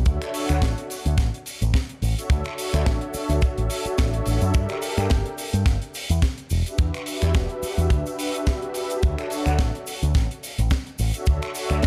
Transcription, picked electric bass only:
0.06 0.17 D2 medium
0.50 0.59 D2 loud
0.62 0.73 A1 medium
1.06 1.15 D2 medium
1.18 1.29 A1 loud
1.62 1.71 A1 medium
2.02 2.13 A1 medium
2.30 2.41 D2 loud
2.74 2.83 D2 loud
2.86 2.98 A1 loud
3.14 muted picked electric bass stroke soft
3.29 3.39 D2 medium
3.58 3.67 A1 medium
3.85 muted picked electric bass stroke soft
3.99 4.20 A1 medium
4.26 4.38 A1 medium
4.42 4.51 F#2 loud
4.55 4.66 G2 loud
4.98 5.07 G2 loud
5.11 5.22 G1 medium
5.54 5.63 G2 medium
5.66 5.77 G1 loud
6.10 6.19 E2 medium
6.51 6.62 E1 medium
6.78 6.90 E2 loud
7.22 7.31 E2 loud
7.35 7.46 E1 loud
7.63 muted picked electric bass stroke soft
7.78 7.87 E2 medium
7.90 8.02 D2 medium
9.03 9.14 D2 medium
9.46 9.56 D2 loud
9.59 9.70 A1 loud
10.03 10.12 D2 medium
10.15 10.26 A1 loud
10.59 10.68 A1 medium
10.99 11.10 A1 medium
11.27 11.38 D2 medium
11.71 11.80 D2 loud

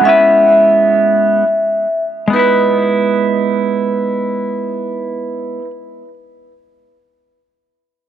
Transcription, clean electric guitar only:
0.01 1.43 G#3 medium
0.01 1.44 B3 medium
0.05 1.45 C#4 medium
0.05 1.46 E4 medium
0.05 1.47 B4 loud
2.28 5.59 G#3 medium
2.28 5.61 B3 medium
2.33 5.64 D#4 medium
2.33 5.67 E4 medium
2.39 5.70 B4 loud

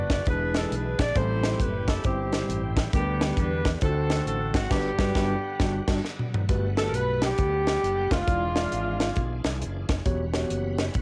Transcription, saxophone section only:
0.00 0.23 D4 medium
0.00 0.23 F#4 medium
0.00 0.24 B4 medium
0.00 0.10 D5 loud
0.12 0.26 D5 medium
0.27 1.12 D4 medium
0.27 1.12 G#4 medium
0.27 0.55 B4 loud
0.56 0.72 A4 medium
0.73 1.00 B4 medium
1.00 1.16 D5 loud
1.16 2.01 E4 medium
1.16 2.01 G4 medium
1.16 1.61 C5 medium
1.61 1.89 B4 medium
1.89 2.05 A4 medium
2.05 2.90 C4 medium
2.05 2.90 E4 medium
2.05 2.73 G4 medium
2.94 3.66 B3 medium
2.94 3.38 D4 medium
2.94 3.20 G4 medium
3.22 3.37 G4 medium
3.39 3.71 D4 medium
3.39 3.71 G4 medium
3.39 3.70 B4 loud
3.83 4.68 C4 medium
3.83 4.53 F#4 medium
3.83 4.25 A4 loud
4.27 4.53 A4 loud
4.54 4.71 F#4 medium
4.71 6.01 B3 medium
4.71 6.01 D4 medium
4.71 6.05 G4 medium
6.77 6.93 A4 medium
6.94 7.24 B4 medium
7.24 8.09 B3 medium
7.24 8.09 D4 medium
7.24 8.11 G4 medium
8.12 9.42 G#3 medium
8.12 9.42 D4 medium
8.12 9.46 F4 medium

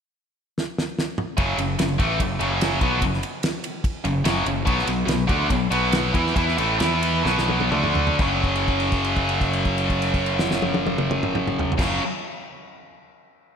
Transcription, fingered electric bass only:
1.38 1.57 F#1 medium
1.58 1.77 F#1 medium
1.80 1.98 F#1 medium
2.00 2.19 A1 medium
2.20 2.39 F#1 medium
2.40 2.79 F#1 medium
2.81 3.01 B1 medium
3.02 3.21 F#1 medium
4.05 4.24 F#1 medium
4.25 4.45 F#1 medium
4.46 4.65 F#1 medium
4.67 4.86 B1 loud
4.87 5.07 B1 medium
5.07 5.27 B1 medium
5.29 5.49 D2 loud
5.50 5.70 B1 medium
5.71 6.11 B1 medium
6.15 6.35 E2 medium
6.36 6.56 E2 medium
6.59 6.79 A1 medium
6.81 7.22 E2 medium
7.25 7.68 B1 medium
7.71 8.16 D2 medium
8.20 11.69 F#1 loud
11.79 11.99 F#1 loud

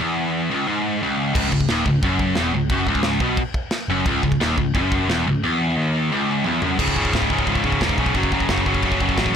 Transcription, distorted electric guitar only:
0.00 0.50 E2 medium
0.51 0.67 C#2 medium
0.68 1.01 G#2 loud
1.03 1.33 C#2 loud
1.34 1.51 C#2 loud
1.52 1.66 C#2 medium
1.71 1.86 D#2 loud
1.87 2.00 C#2 medium
2.04 2.37 F#2 loud
2.38 2.53 E2 loud
2.54 2.68 C#2 medium
2.71 2.88 F#2 loud
2.88 3.21 C#2 loud
3.22 3.38 B2 loud
3.90 4.06 F#2 loud
4.07 4.22 C#2 loud
4.24 4.38 C#2 medium
4.40 4.57 D#2 loud
4.58 4.72 C#2 medium
4.75 5.09 F#2 loud
5.09 5.26 E2 loud
5.27 5.40 C#2 medium
5.44 5.77 E2 loud
5.77 6.11 D#2 loud
6.12 6.45 C#2 loud
6.46 6.62 E2 loud
6.62 6.78 F#2 loud
6.79 6.96 C#2 loud
6.79 6.96 G#2 medium
6.79 6.96 C#3 loud
6.97 7.13 C#2 medium
6.97 7.13 G#2 medium
6.97 7.13 C#3 loud
7.14 7.31 C#2 loud
7.14 7.31 G#2 loud
7.14 7.30 C#3 loud
7.32 7.47 C#2 medium
7.32 7.48 G#2 medium
7.32 7.48 C#3 medium
7.49 7.65 C#2 medium
7.49 7.64 G#2 loud
7.49 7.64 C#3 medium
7.65 7.80 C#2 medium
7.65 7.80 G#2 loud
7.65 7.81 C#3 medium
7.81 7.98 C#2 loud
7.81 7.98 G#2 loud
7.81 7.98 C#3 loud
7.99 8.15 C#2 medium
7.99 8.15 G#2 medium
7.99 8.15 C#3 medium
8.16 8.32 F#2 medium
8.16 8.32 C#3 loud
8.16 8.32 F#3 loud
8.33 8.49 F#2 medium
8.33 8.49 C#3 medium
8.33 8.49 F#3 medium
8.50 8.66 F#2 loud
8.50 8.66 C#3 loud
8.50 8.65 F#3 loud
8.67 8.83 F#2 medium
8.67 8.84 C#3 medium
8.67 8.84 F#3 loud
8.85 9.01 F#2 medium
8.85 9.00 C#3 loud
8.85 9.00 F#3 loud
9.01 9.16 F#2 medium
9.01 9.17 C#3 medium
9.01 9.18 F#3 loud
9.18 9.34 F#2 loud
9.18 9.34 C#3 loud
9.18 9.34 F#3 loud

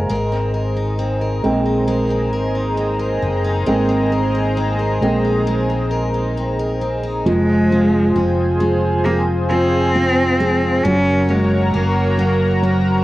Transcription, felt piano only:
0.00 0.12 G#3 medium
0.00 0.12 D#5 medium
0.00 0.12 F5 medium
0.00 0.12 F#5 medium
0.00 0.12 G#5 medium
0.00 0.12 A#5 medium
1.43 2.03 G#3 medium
1.43 2.04 A#3 soft
1.43 2.04 C4 medium
3.67 4.08 G#3 medium
3.67 4.09 A#3 soft
3.67 4.98 C4 medium
5.02 5.43 G#3 soft
5.02 5.43 A#3 soft
5.02 5.43 C4 soft
7.26 7.70 F3 medium
7.72 8.14 F3 medium
8.16 8.59 F3 medium
8.61 9.04 F3 medium
9.06 9.50 F3 medium
9.51 9.94 F3 medium
9.96 10.39 F3 medium
10.40 10.84 F3 medium
10.85 11.28 F#3 medium
11.30 11.73 F#3 medium
11.75 12.17 F#3 medium
12.18 12.61 F#3 medium
12.62 13.04 F#3 medium

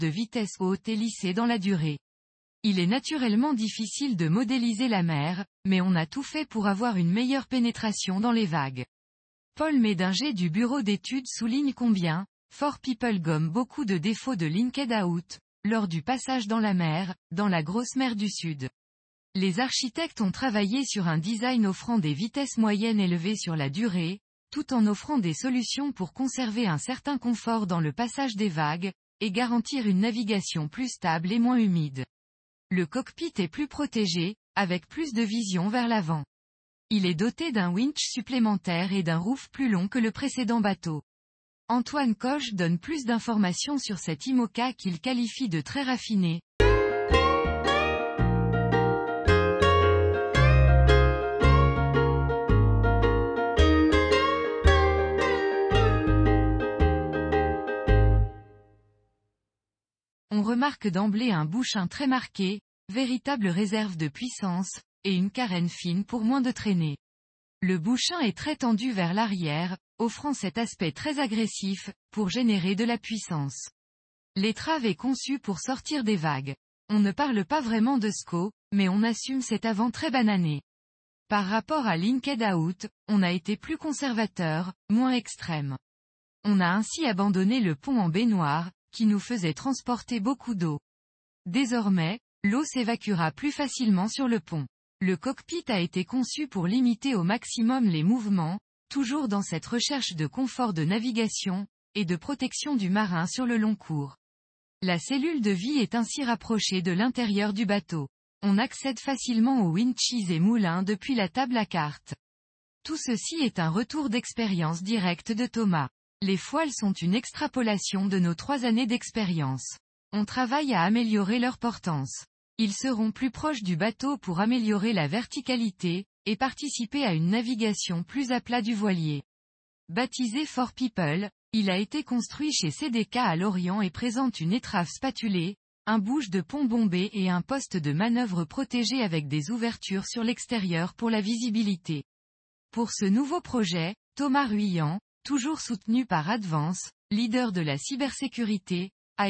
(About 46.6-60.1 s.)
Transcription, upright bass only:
46.60 46.72 G#1 loud
47.10 47.32 D#2 loud
47.45 47.92 D#2 medium
48.19 48.89 A#1 loud
49.26 49.49 F2 medium
49.61 50.09 F2 medium
50.35 51.04 C2 loud
51.42 51.64 C#2 loud
51.76 52.24 C#2 medium
52.49 53.19 G#1 loud
53.58 53.80 D#2 loud
53.92 54.39 D#2 medium
54.64 55.34 D#2 loud
55.71 55.94 G#1 medium
56.07 56.54 G#1 medium
56.80 57.50 D#2 loud
57.88 58.20 G#1 loud

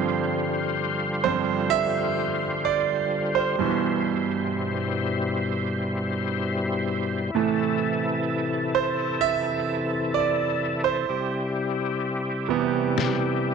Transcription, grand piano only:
0.00 1.21 G2 medium
0.00 1.21 F3 medium
0.00 1.22 C4 medium
1.24 1.68 G2 medium
1.24 1.68 F3 soft
1.24 1.68 C4 medium
1.24 1.73 C5 medium
1.70 2.68 E5 loud
2.65 3.38 D5 medium
3.35 5.19 C5 medium
3.59 7.30 G2 medium
3.59 7.31 B2 medium
3.59 7.31 E3 medium
7.35 8.71 A2 medium
7.35 8.72 E3 medium
7.35 8.72 A3 medium
8.75 8.85 C5 medium
9.21 10.18 E5 loud
10.14 10.87 D5 medium
10.84 12.69 C5 medium
12.49 13.54 C3 medium
12.49 13.54 E3 soft
12.49 13.54 B3 medium

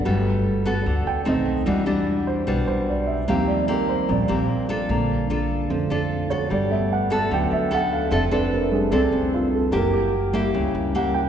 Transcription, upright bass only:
0.06 0.82 G1 medium
0.86 1.05 D2 medium
1.07 1.25 D2 medium
1.27 1.64 B1 medium
1.68 2.44 E2 medium
2.48 2.66 B1 medium
2.68 3.24 B1 medium
3.28 4.05 D#2 medium
4.09 4.28 A#1 medium
4.29 4.86 A#1 medium
4.89 5.66 A#1 medium
5.70 5.89 F2 medium
5.90 6.47 F2 medium
6.51 7.28 G1 medium
7.31 7.50 D2 medium
7.51 8.08 D2 medium
8.11 8.88 F1 loud
8.91 9.11 C2 medium
9.12 9.69 C2 medium
9.73 10.50 F#1 medium
10.54 10.73 C#2 medium
10.75 11.28 C#2 medium

